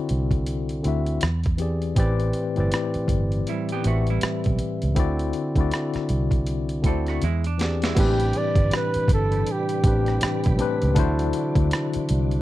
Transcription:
Already playing: D3 C4 E4 F#4 A4 D5
0.09 C2, closed hi-hat
0.31 kick, closed hi-hat
0.46 closed hi-hat
0.69 closed hi-hat
0.83 D2 D3 C4 E4 F#4, closed hi-hat
0.88 E5
1.06 closed hi-hat
1.21 E2, cross-stick, closed hi-hat
1.44 kick, closed hi-hat
1.57 E3 C4 G4 G#4, closed hi-hat
1.62 D5
1.82 closed hi-hat
1.95 A1 A2 E3 C4 G4 B4, kick, closed hi-hat
2.00 D5
2.20 closed hi-hat
2.33 closed hi-hat
2.55 G1 A2 E3 C4 G4, closed hi-hat
2.59 B4 D5
2.72 cross-stick, closed hi-hat
2.94 muted fingered electric bass stroke, closed hi-hat
3.08 G1, kick, closed hi-hat
3.32 closed hi-hat
3.47 G3 E4, closed hi-hat
3.69 G4, closed hi-hat
3.73 B3
3.82 A1 A2 E3 C4 G4, closed hi-hat
3.86 A3 F#4 B4 E5
4.07 G3 E4, closed hi-hat
4.21 muted fingered electric bass stroke, cross-stick, closed hi-hat
4.44 B1, kick, closed hi-hat
4.59 closed hi-hat
4.82 C#2, closed hi-hat
4.95 D2 D3 C4 E4 F#4, kick, closed hi-hat
5.00 D5
5.19 closed hi-hat
5.33 closed hi-hat
5.56 D2 D3 C4 E4 F#4, kick, closed hi-hat
5.61 D5
5.71 cross-stick, closed hi-hat
5.94 muted fingered electric bass stroke, cross-stick, closed hi-hat
6.09 C2, closed hi-hat
6.31 kick, closed hi-hat
6.47 closed hi-hat
6.69 closed hi-hat
6.82 D2 D3 C4 E4 F#4 A4, kick, closed hi-hat
6.87 C4 D5
7.07 A3 F#4, cross-stick, closed hi-hat
7.22 E2 G#3 E4, closed hi-hat
7.44 D4, closed hi-hat
7.58 E3 C4 G4 G#4, snare, closed hi-hat
7.63 D5
7.82 G#3 E4, snare, closed hi-hat
7.94 A1 A2 C3 E3 G3 B3 D4 F#4 B4, kick, closed hi-hat, crash
7.99 G4 B4
8.04 C4
8.20 closed hi-hat
8.33 closed hi-hat
8.38 D5
8.56 G1, kick, closed hi-hat
8.71 cross-stick, closed hi-hat
8.76 B4
8.94 muted fingered electric bass stroke, closed hi-hat
9.08 G1, kick, closed hi-hat
9.14 A4
9.32 closed hi-hat
9.47 closed hi-hat
9.52 G4
9.69 closed hi-hat
9.82 A1 A2 E3 C4 D4 G4, kick, closed hi-hat
9.87 B4
10.06 cross-stick, closed hi-hat
10.21 muted fingered electric bass stroke, cross-stick, closed hi-hat
10.44 B1, kick, closed hi-hat
10.57 A2 E3 C4 D4 G4, closed hi-hat
10.62 B4
10.82 C#2, closed hi-hat
10.94 D2 D3 E3 F#3 D4 E4 F#4, kick, closed hi-hat
10.99 C5
11.19 closed hi-hat
11.33 closed hi-hat
11.55 D2, kick, closed hi-hat
11.71 cross-stick, closed hi-hat
11.94 muted fingered electric bass stroke, closed hi-hat
12.09 C2, closed hi-hat
12.31 closed hi-hat

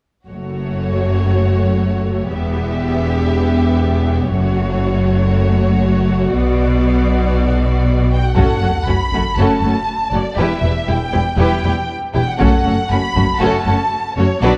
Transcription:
0.27 F#1 F#2 A3 F#4 C#5
2.31 E1 E2 B3 G4 E5
4.33 F#1 F#2 A3 F#4 C#5
6.34 B1 B2 B3 D5
8.12 G5
8.26 F#5
8.36 F#1 F#2 A3 C#4 F#4 A4 F#5, taiko, sub drop
8.61 F#1 F#2 A3 C#4 F#4 A4
8.87 F#1 F#2 A3 C#4 F#4 B5
9.12 F#1 F#2 A3 C#4 F#4 A4
9.37 F#1 F#2 A3 C#4 F#4 A4 A5
9.61 F#1 F#2 A3 C#4 F#4 A4
10.12 F#1 F#2 A3 C#4 F#4 A4 D5
10.37 E1 E2 G3 E4 G4 B4 E5
10.63 E1 E2 G3 E4 G4 B4
10.87 E1 E2 G3 E4 G4 G5
11.12 E1 E2 G3 E4 G4 B4
11.37 E1 E2 G3 E4 G4 B4 G5
11.63 E1 E2 G3 E4 G4 B4
12.13 E1 E2 G3 E4 G4 B4 G5
12.30 F#5
12.39 F#1 F#2 A3 C#4 F#4 A4 F#5, taiko
12.65 F#1 F#2 A3 C#4 F#4 A4
12.90 F#1 F#2 A3 C#4 F#4 B5
13.15 F#1 F#2 A3 C#4 F#4 A4, taiko
13.40 F#1 F#2 A3 C#4 F#4 A4 A5
13.66 F#1 F#2 A3 C#4 F#4 A4
14.17 F#1 F#2 A3 C#4 F#4 A4 C#5
14.42 B1 B2 F#3 D4 F#4 B4 D5

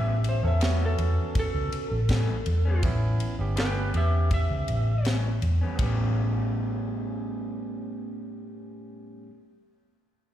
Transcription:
Already playing: A1 A2 G3 B3 C#4 G4 E5
0.24 ride
0.29 C5
0.43 E2 B3 C#4 A4
0.47 E5
0.60 A2 G3 B3 C#4 F#4, snare, ride
0.85 A4
0.98 E2, ride
1.35 muted fingered electric bass stroke, kick, ride
1.39 A4
1.54 C#2
1.72 muted fingered electric bass stroke, ride
1.91 A1
2.09 A2 G3 B3 C#4, kick, snare, ride
2.46 E2, ride
2.65 G3 B3 C#4
2.83 A1 B3 C#4 E4, kick, ride
3.20 ride
3.39 G1 B3 C#4 G4
3.56 A2 G3 B3 C#4 G4 B4, snare, ride
3.60 G5
3.94 E2 G4 E5, ride
4.31 E5, kick, ride
4.50 C#2
4.68 A1, ride
5.05 A2 G3 B3 C#4, snare, ride
5.42 E2, ride
5.61 G3 B3 C#4
5.75 A1 A2 B3 C#4, kick, ride bell
5.81 G3 B3 G4
5.85 C#4

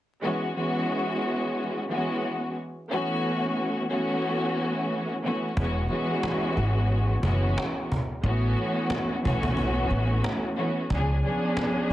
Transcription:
0.21 E3 G#3 B3 C#4 F#4
0.55 E3 G#3 B3 C#4 F#4
1.89 E3 G#3 B3 C#4 F#4
2.89 E3 A3 B3 C#4 F#4
3.89 E3 A3 B3 C#4 F#4
5.23 E3 A3 B3 C#4 F#4
5.55 E1 E3 G#3 B3 C#4 F#4, cajon bass
5.89 E3 G#3 B3 C#4 F#4, cajon slap
6.23 cajon slap
6.57 G#1
6.91 cajon slap
7.22 F#1 E3 G#3 B3 C#4 F#4, cajon bass
7.58 cajon slap
7.92 cajon bass
8.23 A1 E3 A3 B3 C#4 F#4, cajon slap
8.57 cajon slap
8.90 cajon slap
9.22 B1 E3 A3 B3 C#4 F#4, cajon bass
9.43 cajon bass
9.57 cajon bass
9.90 A1, cajon slap
10.24 cajon slap
10.56 E3 A3 B3 C#4 F#4, cajon slap
10.89 C#2 F3 B3 C#4 D4 G#4, cajon bass
11.23 F3 B3 C#4 D4 G#4, cajon slap
11.57 cajon slap

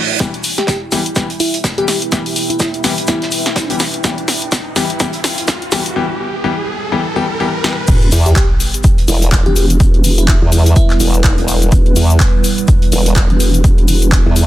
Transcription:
Already playing: A3 E4 F#4 D5 F#5, reverse cymbal
0.20 E3 G3 B3 E4 G4 E5, kick, snare, closed hi-hat, riser, shaker
0.34 closed hi-hat
0.43 open hi-hat, shaker
0.49 B4
0.58 G4, snare, closed hi-hat
0.67 kick, snare, closed hi-hat, shaker
0.75 G5
0.92 E3 G3 B3 G4, snare, open hi-hat, shaker
1.06 closed hi-hat
1.16 E3 G3 B3 G4, kick, snare, closed hi-hat, shaker
1.30 closed hi-hat
1.40 E4, open hi-hat, shaker
1.54 closed hi-hat
1.64 kick, snare, closed hi-hat, shaker
1.78 E3 G3 B3 G4, closed hi-hat
1.88 snare, open hi-hat, shaker
2.02 closed hi-hat
2.12 E3 G3 B3 G4, kick, snare, closed hi-hat, shaker
2.26 open hi-hat
2.36 open hi-hat, shaker
2.50 E4, closed hi-hat
2.60 E4, kick, snare, closed hi-hat, shaker
2.74 closed hi-hat
2.84 E3 G3 B3 G4, snare, open hi-hat, shaker
2.98 closed hi-hat
3.07 E3 G3 B3 E4 G4, kick, snare, closed hi-hat, shaker
3.22 snare, closed hi-hat
3.31 open hi-hat, shaker
3.46 snare, closed hi-hat
3.56 kick, snare, closed hi-hat, shaker
3.70 E3 G3 B3 G4, closed hi-hat
3.80 snare, open hi-hat, shaker
3.94 closed hi-hat
4.04 E3 G3 B3 G4, kick, snare, closed hi-hat, shaker
4.18 closed hi-hat
4.28 snare, open hi-hat, shaker
4.42 closed hi-hat
4.52 kick, snare, closed hi-hat, shaker
4.76 E3 G3 B3 G4, snare, open hi-hat, shaker
4.90 closed hi-hat
5.00 E3 G3 B3 G4, kick, snare, closed hi-hat, shaker
5.13 closed hi-hat
5.24 snare, open hi-hat, shaker
5.38 closed hi-hat
5.48 kick, snare, closed hi-hat, shaker
5.62 closed hi-hat
5.72 E3 G3 B3 G4, snare, open hi-hat, shaker
5.86 closed hi-hat
5.96 E3 G3 B3 G4
6.44 E3 G3 B3 G4
6.92 E3 G3 B3 G4
7.16 E3 G3 B3 G4
7.40 E3 G3 B3 G4
7.64 E3 G3 B3 G4, snare
7.88 E1 G3 B3 E4 B4, kick, closed hi-hat, crash, sub drop, shaker
8.02 closed hi-hat
8.11 E2, open hi-hat, shaker
8.26 G4, closed hi-hat, shaker
8.36 kick, snare, clap, closed hi-hat, shaker
8.60 open hi-hat, shaker
8.74 closed hi-hat, shaker
8.84 kick, closed hi-hat, shaker
8.98 closed hi-hat
9.08 E1 E4, open hi-hat, shaker
9.22 closed hi-hat, shaker
9.32 kick, snare, clap, closed hi-hat, shaker
9.46 E1 G4, closed hi-hat
9.56 G4, open hi-hat, shaker
9.70 closed hi-hat, shaker
9.80 E1, kick, closed hi-hat, shaker
9.94 closed hi-hat
10.04 E1, open hi-hat, shaker
10.18 E4, closed hi-hat, shaker
10.28 E4, kick, snare, clap, closed hi-hat, shaker
10.42 E2
10.52 open hi-hat, shaker
10.66 closed hi-hat, shaker
10.76 E4, kick, closed hi-hat, shaker
10.90 snare, clap, closed hi-hat
11.00 E1, open hi-hat, shaker
11.14 closed hi-hat, shaker
11.24 E1, kick, snare, clap, closed hi-hat, shaker
11.38 E1, closed hi-hat
11.48 open hi-hat, shaker
11.62 closed hi-hat, shaker
11.72 E1, kick, closed hi-hat, shaker
11.86 closed hi-hat
11.96 E2, open hi-hat, shaker
12.10 closed hi-hat, shaker
12.20 kick, snare, clap, closed hi-hat, shaker
12.44 open hi-hat, shaker
12.58 closed hi-hat, shaker
12.68 kick, closed hi-hat, shaker
12.82 closed hi-hat
12.92 E1, open hi-hat, shaker
13.06 closed hi-hat, shaker
13.16 kick, snare, clap, closed hi-hat, shaker
13.30 E1, closed hi-hat
13.40 open hi-hat, shaker
13.54 closed hi-hat, shaker
13.64 E1, kick, closed hi-hat, shaker
13.78 closed hi-hat
13.88 E1, open hi-hat, shaker
14.02 closed hi-hat, shaker
14.12 kick, snare, clap, closed hi-hat, shaker
14.26 E2
14.36 open hi-hat, shaker

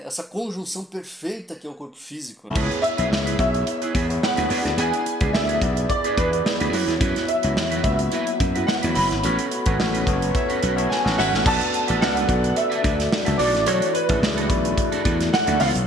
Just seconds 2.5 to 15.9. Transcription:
Already playing: A5 C#6
2.55 C#2 B3 E4 G#4 B4 C#5, kick, crash
2.71 closed hi-hat
2.82 E5, muted clean electric guitar stroke, closed hi-hat
2.97 B1 B3 E4 G#4 B4 C#5, closed hi-hat
3.11 C#2, muted clean electric guitar stroke, snare
3.26 E4 G#4 B4, closed hi-hat
3.38 B1 B3 E4 G#4 C#5 E5, muted clean electric guitar stroke, kick, closed hi-hat
3.54 muted clean electric guitar stroke, closed hi-hat
3.67 muted clean electric guitar stroke, closed hi-hat
3.82 E4 G#4 B4, closed hi-hat
3.94 E2 E4 G#4 B4, kick, closed hi-hat
4.09 B3 E4 G#4 C#5, muted clean electric guitar stroke, closed hi-hat
4.22 F#5, muted clean electric guitar stroke, snare
4.36 D2 B3 E4 G#4 B4 E5, closed hi-hat
4.49 E2 B3 D4 E4 G#4 B4 C#5, open hi-hat
4.57 D5
4.65 D2, muted clean electric guitar stroke, snare, closed hi-hat
4.77 E2 D4 G#4 B4 G#5, closed hi-hat
4.93 closed hi-hat
5.06 muted clean electric guitar stroke, closed hi-hat
5.21 C#2 B3 D4 E4 G#4 B4 D5, kick, closed hi-hat
5.33 D2 E5, muted clean electric guitar stroke, snare
5.48 D4 G#4 B4, closed hi-hat
5.61 B1 B3 E4 G4 D5, muted clean electric guitar stroke, kick, closed hi-hat
5.70 G#4
5.77 muted clean electric guitar stroke, closed hi-hat
5.89 D5, muted clean electric guitar stroke, kick, closed hi-hat
6.04 D4 G#4 B4, closed hi-hat
6.17 E2 D4 G#4 B4, kick, closed hi-hat
6.32 B3 E4 G#4 D5, muted clean electric guitar stroke, closed hi-hat
6.45 muted clean electric guitar stroke, snare
6.60 D2 B3 D4 E4 G#4 B4, closed hi-hat
6.73 F#2 A3 E4 F#4 B4 C#5, open hi-hat
6.79 B3
6.87 E2, muted clean electric guitar stroke, snare, closed hi-hat
7.01 F#2 F#3 E4 F#4 B4, kick, closed hi-hat
7.16 snare, closed hi-hat
7.28 E5, muted clean electric guitar stroke, closed hi-hat
7.43 C#2 B3 E4 F#4 B4 C#5, closed hi-hat
7.56 E2, muted clean electric guitar stroke, snare
7.71 E4 F#4 B4, closed hi-hat
7.83 C#2 A#3 E4 F#4 E5, muted clean electric guitar stroke, kick, closed hi-hat
7.91 B3
7.99 muted clean electric guitar stroke, closed hi-hat
8.12 E4 F#4 B4, closed hi-hat
8.27 muted clean electric guitar stroke, closed hi-hat
8.40 F#2, muted clean electric guitar stroke, kick, closed hi-hat
8.55 B3 E4 F#4 B4, closed hi-hat
8.67 F#5, muted clean electric guitar stroke, snare
8.82 E2 B3 E4 F#4 B4 C#5, closed hi-hat
8.95 F#1 E4 F#4 B4 B5, open hi-hat
9.11 G#1, muted clean electric guitar stroke, snare, closed hi-hat
9.23 A1 A3 B3 C#4 F#4 A4 B4 C#5, closed hi-hat
9.39 closed hi-hat
9.51 muted clean electric guitar stroke, closed hi-hat
9.66 G#1 B3 C#4 F#4 A4 B4 C#5, kick, closed hi-hat
9.79 A1, muted clean electric guitar stroke, snare
9.94 C#4 F#4 B4, closed hi-hat
10.06 F#1 B3 F#4 A4 B4, muted clean electric guitar stroke, kick, closed hi-hat
10.13 C#5
10.21 muted clean electric guitar stroke, closed hi-hat
10.35 E4 B4 C#5 E5, muted clean electric guitar stroke, kick, closed hi-hat
10.49 C#4 F#4 B4, closed hi-hat
10.62 B1 C#4 F#4 B4, closed hi-hat
10.76 B3 E4 F#4 A4 B4 C#5 E5, muted clean electric guitar stroke, closed hi-hat
10.90 G#5, muted clean electric guitar stroke, snare
11.04 A1 B3 C#4 F#4 A4 B4, snare
11.17 G#1 C#4 E4 F#4 B4 C#5 E5 F#5, snare
11.33 A1, muted clean electric guitar stroke, snare
11.45 B1 A3 B3 D4 F#4 A4 B4 D5 A5, kick, crash
11.61 closed hi-hat
11.74 muted clean electric guitar stroke, closed hi-hat
11.87 A1 B3 D4 F#4 A4 B4 D5, closed hi-hat
12.01 C#2 F#5, muted clean electric guitar stroke, snare
12.15 D4 A4 B4, closed hi-hat
12.28 B1 B3 F#4 A4 D5, kick, closed hi-hat
12.43 muted clean electric guitar stroke, closed hi-hat
12.56 E5, muted clean electric guitar stroke, closed hi-hat
12.70 D4 A4 B4, closed hi-hat
12.83 D2 D4 A4 B4, kick, closed hi-hat
12.98 muted clean electric guitar stroke, snare, closed hi-hat
13.11 muted clean electric guitar stroke, snare
13.25 C#2 B3 D4 F#4 A4 B4 E5, closed hi-hat
13.37 B1 E3 A3 D4 E4 F#4 A4 D5, open hi-hat
13.54 A1, muted clean electric guitar stroke, snare, closed hi-hat
13.66 B1 D4 F#4 A4 C#5, closed hi-hat
13.82 closed hi-hat
13.94 B4, muted clean electric guitar stroke, closed hi-hat
14.08 A1 A3 D4 E4 F#4 G#4 A4, kick, closed hi-hat
14.22 C#2, muted clean electric guitar stroke, snare
14.37 D4 F#4 A4, closed hi-hat
14.48 B1 A3 E4 F#4 D5, muted clean electric guitar stroke, kick, closed hi-hat
14.65 muted clean electric guitar stroke, closed hi-hat
14.78 muted clean electric guitar stroke, kick, closed hi-hat
14.92 D4 F#4 A4, closed hi-hat
15.04 E2 D4 F#4 A4, kick, closed hi-hat
15.20 muted clean electric guitar stroke, snare, closed hi-hat
15.32 F#5, muted clean electric guitar stroke, snare
15.46 D2 A3 D4 E4 F#4 A4 D5, closed hi-hat
15.59 C#2 C#3 F3 B3 E4 F4 A4 C#5 F5, open hi-hat
15.66 F4
15.74 B1, muted clean electric guitar stroke, closed hi-hat

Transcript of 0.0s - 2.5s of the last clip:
essa conjunção perfeita que é o corpo físico.